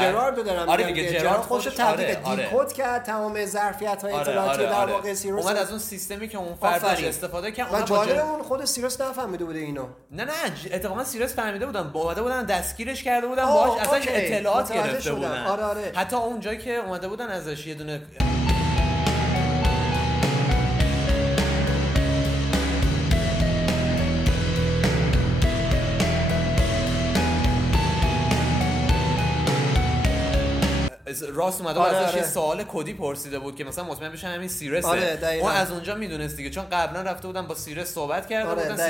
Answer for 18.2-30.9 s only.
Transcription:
Already playing: overdriven electric guitar E2 B2 E3, felt piano B4, electric slide guitar G#5
18.20 fingered electric bass C#2, kick, crash
18.47 fingered electric bass D#2, overdriven electric guitar B2 F#3 B3, electric slide guitar A5, kick, crash
18.76 fingered electric bass D#2, felt piano E5, electric slide guitar G#5, kick, crash
19.06 fingered electric bass D#2, felt piano D#5, snare, crash
19.34 fingered electric bass D#2, felt piano C#5, electric slide guitar F#5, crash
19.62 fingered electric bass D#2, overdriven electric guitar B2 F#3, felt piano B4, electric slide guitar A5, kick, crash
19.67 overdriven electric guitar B3
19.92 fingered electric bass D#2, felt piano B4, electric slide guitar G#5, crash
20.21 fingered electric bass C#3, felt piano A4, snare, crash
20.49 fingered electric bass C2, felt piano B4, electric slide guitar F#5, kick, crash
20.79 fingered electric bass C#2, overdriven electric guitar C#3 G#3 C#4, electric slide guitar D#5, kick, crash
21.07 fingered electric bass C#2, electric slide guitar C#5, felt piano C#5, kick, crash
21.37 fingered electric bass C#2, electric slide guitar C#5, snare, crash
21.67 fingered electric bass C#2, felt piano B4, crash
21.95 fingered electric bass C#2, overdriven electric guitar C#3 G#3 C#4, felt piano C#5, electric slide guitar D#5, kick, crash
22.25 fingered electric bass C#2, crash
22.53 fingered electric bass C#2, felt piano B4, snare, crash
22.83 fingered electric bass D#2, kick, crash
23.10 fingered electric bass E1, overdriven electric guitar E2 B2 E3, electric slide guitar E5, kick, crash
23.40 fingered electric bass E1, electric slide guitar D#5, felt piano E5, kick, crash
23.68 fingered electric bass E1, felt piano D#5, snare, crash
23.97 fingered electric bass E1, electric slide guitar C#5, felt piano C#5, crash
24.26 fingered electric bass E1, overdriven electric guitar E2 B2 E3, felt piano B4, electric slide guitar B4, kick, crash
24.56 fingered electric bass E1, felt piano B4, crash
24.84 fingered electric bass C#2, felt piano A4, snare, crash
25.13 fingered electric bass E1, felt piano B4, kick, crash
25.42 fingered electric bass E1, overdriven electric guitar E2 B2 E3, electric slide guitar E5, kick, crash
25.71 fingered electric bass E1, felt piano C#5, electric slide guitar D#5, kick, crash
26.00 fingered electric bass E1, electric slide guitar E5, snare, crash
26.29 fingered electric bass E1, felt piano B4, electric slide guitar E5, crash
26.57 fingered electric bass E1, overdriven electric guitar E2 B2 E3, felt piano C#5, electric slide guitar E5, kick, crash
26.87 fingered electric bass E1, crash
27.15 fingered electric bass E1, felt piano B4, electric slide guitar G#5, snare, crash
27.44 fingered electric bass E1, kick, crash
27.73 fingered electric bass D#2, overdriven electric guitar B2 F#3 B3, electric slide guitar A5, kick, crash
28.02 fingered electric bass D#2, felt piano E5, electric slide guitar G#5, kick, crash
28.31 fingered electric bass D#2, felt piano D#5, snare, crash
28.60 fingered electric bass D#2, felt piano C#5, electric slide guitar F#5, crash
28.88 fingered electric bass D#2, overdriven electric guitar B2 F#3 B3, felt piano B4, electric slide guitar A5, kick, crash
29.18 fingered electric bass D#2, felt piano B4, electric slide guitar G#5, crash
29.47 fingered electric bass C#3, felt piano A4, snare, crash
29.76 fingered electric bass D#2, felt piano B4, electric slide guitar F#5, kick, crash
30.03 fingered electric bass C#2, overdriven electric guitar C#3 G#3 C#4, electric slide guitar D#5, kick, crash
30.33 fingered electric bass C#2, felt piano C#5, electric slide guitar C#5, kick, crash
30.62 fingered electric bass C#2, electric slide guitar C#5, snare, crash

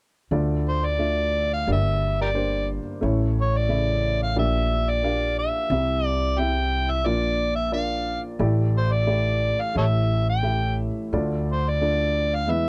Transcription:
0.31 upright bass D2, upright piano D2 D3 A3 D4 F4 D5
0.69 harmonica C5
0.86 harmonica D5
0.99 upright piano A3 D4 F4 E5
1.54 harmonica F5
1.67 upright bass G1, upright piano G1 G2 A#3 D4 G4 D5
1.72 harmonica E5
2.22 harmonica G4 A#4 D5
2.34 upright piano A#3 D4 G4 C5
3.01 upright piano A1 A2 A3 C#4 E4 C#5, upright bass A1
3.41 harmonica C#5
3.57 harmonica D5
3.69 upright piano C#3 A3 E4 E5
4.23 harmonica F5
4.36 upright bass A#1, upright piano A#1 A#2 A#3 D4 G4 D5, harmonica E5
4.89 harmonica D5
5.03 upright piano A#3 D4 G4 F5
5.39 harmonica E5
5.70 upright bass C2, upright piano C2 C3 C4 E4 G4 E5
6.06 harmonica D5
6.38 upright piano C4 E4 G4 E5, harmonica G5
6.91 harmonica E5
7.05 upright bass A#1, upright piano A#1 A#2 A#3 D4 F4 D5, harmonica D5
7.56 harmonica E5
7.72 upright piano A#3 D4 F4 D5, harmonica F5
8.39 upright piano A1 A2 A3 E4 G4 D5, upright bass A1
8.78 harmonica C5
8.92 harmonica D5
9.07 upright piano A3 E4 G4 D5
9.61 harmonica F5
9.74 upright piano A1 A2 A3 E4 G4 C#5, upright bass A1, harmonica A4 C#5 E5
10.29 harmonica G5
10.43 upright piano A3 E4 G4 E5
11.13 upright bass D2, upright piano D2 D3 A3 D4 F4 D5
11.52 harmonica C5
11.69 harmonica D5
11.81 upright piano A3 D4 F4 D5
12.35 harmonica F5
12.47 upright bass E2, upright piano E2 E3 G#3 B3 E4 B4, harmonica E5

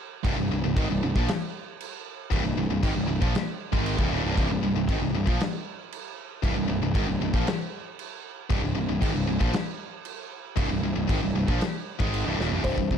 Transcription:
0.25 picked electric bass C1, distorted electric guitar C2 G2, kick, crash
0.37 picked electric bass C1, distorted electric guitar C2 G2
0.51 picked electric bass C1, distorted electric guitar C2 G2
0.64 picked electric bass C1, distorted electric guitar C2 G2
0.76 picked electric bass G#1, distorted electric guitar G#2 D#3, kick, crash
0.90 picked electric bass C1, distorted electric guitar C2 G2
1.03 picked electric bass C1, distorted electric guitar C2 G2
1.15 picked electric bass A#1, distorted electric guitar A#2 F3, kick
1.28 snare, crash
1.81 crash
2.31 picked electric bass C1, distorted electric guitar C2 G2, kick, crash
2.43 picked electric bass C1, distorted electric guitar C2 G2
2.56 picked electric bass C1, distorted electric guitar C2 G2
2.69 picked electric bass C1, distorted electric guitar C2 G2
2.82 picked electric bass G#1, distorted electric guitar G#2 D#3, kick, crash
2.96 picked electric bass C1, distorted electric guitar C2 G2
3.07 picked electric bass C1, distorted electric guitar C2 G2
3.21 picked electric bass A#1, distorted electric guitar A#2 F3, kick
3.35 snare, crash
3.72 picked electric bass G#1, distorted electric guitar G#2 D#3 G#3, kick
3.86 crash
3.98 picked electric bass C1, distorted electric guitar C2 G2, kick
4.11 picked electric bass D#1, distorted electric guitar D#2 A#2
4.23 picked electric bass C1, distorted electric guitar C2 G2
4.36 picked electric bass C1, distorted electric guitar C2 G2, kick, crash
4.49 picked electric bass C1, distorted electric guitar C2 G2
4.62 picked electric bass C1, distorted electric guitar C2 G2
4.74 picked electric bass C1, distorted electric guitar C2 G2
4.89 picked electric bass G#1, distorted electric guitar G#2 D#3, kick, crash
4.99 picked electric bass C1, distorted electric guitar C2 G2
5.12 picked electric bass C1, distorted electric guitar C2 G2
5.25 picked electric bass A#1, distorted electric guitar A#2 F3, kick
5.40 snare, crash
5.92 crash
6.43 picked electric bass C1, distorted electric guitar C2 G2, kick, crash
6.55 picked electric bass C1, distorted electric guitar C2 G2
6.68 picked electric bass C1, distorted electric guitar C2 G2
6.81 picked electric bass C1, distorted electric guitar C2 G2
6.95 picked electric bass G#1, distorted electric guitar G#2 D#3, kick, crash
7.08 picked electric bass C1, distorted electric guitar C2 G2
7.21 picked electric bass C1, distorted electric guitar C2 G2
7.33 picked electric bass A#1, distorted electric guitar A#2 F3, kick
7.47 snare, crash
7.99 crash
8.50 picked electric bass C1, distorted electric guitar C2 G2, kick, crash
8.63 picked electric bass C1, distorted electric guitar C2 G2
8.75 picked electric bass C1, distorted electric guitar C2 G2
8.89 picked electric bass C1, distorted electric guitar C2 G2
9.01 picked electric bass G#1, distorted electric guitar G#2 D#3, kick, crash
9.15 picked electric bass C1, distorted electric guitar C2 G2
9.27 picked electric bass C1, distorted electric guitar C2 G2
9.39 picked electric bass A#1, distorted electric guitar A#2 F3, kick
9.53 snare, crash
10.05 crash
10.56 picked electric bass C1, distorted electric guitar C2 G2, kick, crash
10.70 picked electric bass C1, distorted electric guitar C2 G2
10.83 picked electric bass C1, distorted electric guitar C2 G2
10.96 picked electric bass C1, distorted electric guitar C2 G2
11.08 picked electric bass G#1, distorted electric guitar G#2 D#3, kick, crash
11.22 picked electric bass C1, distorted electric guitar C2 G2
11.35 picked electric bass C1, distorted electric guitar C2 G2
11.48 picked electric bass A#1, distorted electric guitar A#2 F3, kick
11.61 snare, crash
11.99 picked electric bass G#1, distorted electric guitar G#2 D#3 G#3, kick
12.14 crash
12.26 picked electric bass C1, distorted electric guitar C2 G2
12.39 picked electric bass D#1, distorted electric guitar D#2 A#2, snare
12.52 picked electric bass C1, distorted electric guitar C2 G2, floor tom
12.64 picked electric bass C1, distorted electric guitar C2 G2, kalimba C5, kick, open hi-hat
12.78 picked electric bass C1, distorted electric guitar C2 G2, kick
12.91 picked electric bass C1, distorted electric guitar C2 G2, kick

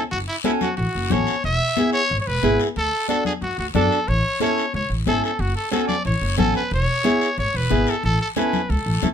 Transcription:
0.11 upright bass F#1, trumpet F#4, high conga, long guiro
0.28 trumpet E4
0.44 nylon-string guitar C#4 F#4 A4, trumpet E4, high conga, short guiro
0.61 trumpet F#4, low conga, short guiro
0.77 upright bass A1, trumpet F#4, high conga, long guiro
0.95 upright bass F#1
1.10 upright bass A1, nylon-string guitar C#4 F#4 A4, trumpet C#5, high conga, low conga, short guiro
1.27 short guiro
1.44 upright bass E1, trumpet E5, high conga, long guiro
1.77 nylon-string guitar B3 E4 G#4, high conga, short guiro
1.93 trumpet C#5, short guiro
2.10 upright bass G#1, high conga, long guiro
2.20 trumpet C#5
2.27 upright bass E1, trumpet B4
2.43 upright bass G#1, nylon-string guitar B3 E4 G#4, high conga, short guiro
2.60 short guiro
2.76 upright bass D2, trumpet A4, high conga, long guiro
3.08 nylon-string guitar D4 F#4 A4, trumpet A4, high conga, short guiro
3.25 trumpet G#4, low conga, short guiro
3.41 upright bass F#2, trumpet F#4, high conga, long guiro
3.58 upright bass D2, trumpet F#4
3.75 upright bass F#2, nylon-string guitar D4 F#4 A4, trumpet A4, high conga, low conga, short guiro
3.92 short guiro
4.08 upright bass A1, trumpet C#5, high conga, long guiro
4.40 nylon-string guitar C#4 E4 A4, trumpet C#5, high conga, short guiro
4.58 short guiro
4.73 upright bass C#2, trumpet C#5, high conga, long guiro
4.89 upright bass A1
5.06 upright bass G#1, nylon-string guitar C#4 E4 A4, trumpet A4, high conga, short guiro
5.24 trumpet A4, short guiro
5.39 upright bass F#1, trumpet F#4, high conga, long guiro
5.56 trumpet A4
5.71 nylon-string guitar C#4 F#4 A4, trumpet A4, high conga, short guiro
5.88 trumpet D5, low conga, short guiro
6.05 upright bass A1, trumpet C#5, high conga, long guiro
6.21 upright bass F#1
6.37 upright bass A1, nylon-string guitar C#4 F#4 A4, trumpet A4, high conga, low conga, short guiro
6.54 trumpet B4, short guiro
6.71 upright bass E1, trumpet C#5, high conga, long guiro
7.04 nylon-string guitar B3 E4 G#4, high conga, short guiro
7.21 short guiro
7.38 upright bass G#1, trumpet C#5, high conga, long guiro
7.54 upright bass E1, trumpet B4
7.70 upright bass G#1, nylon-string guitar B3 E4 G#4, high conga, short guiro
7.87 trumpet A4, short guiro
8.03 upright bass A1, trumpet A4, high conga, long guiro
8.21 trumpet A4
8.36 nylon-string guitar C#4 E4 A4, trumpet B4, high conga, short guiro
8.53 low conga, short guiro
8.69 upright bass C#2, trumpet A4, high conga, long guiro
8.86 upright bass A1
9.02 upright bass C#2, nylon-string guitar C#4 E4 A4, high conga, low conga, short guiro

